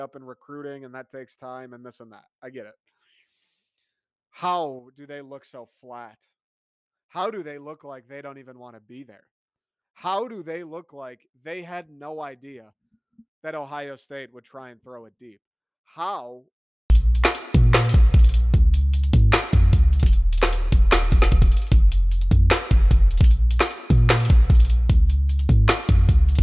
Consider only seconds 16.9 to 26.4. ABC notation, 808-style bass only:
X:1
M:4/4
L:1/16
Q:1/4=151
K:Dblyd
V:1 name="808-style bass" clef=bass
B,,,3 z3 B,,4 B,,,2 B,,,4 | D,,6 A,,2 z2 F,,2 D,,3 E,,,- | E,,,6 E,,,4 E,,,2 E,,,2 z2 | F,,,6 F,,2 z2 F,,,2 F,,,2 E,,, B,,,- |
B,,,3 z3 B,,4 B,,,2 B,,,4 | D,,6 A,,2 z2 F,,2 D,,3 E,,, |]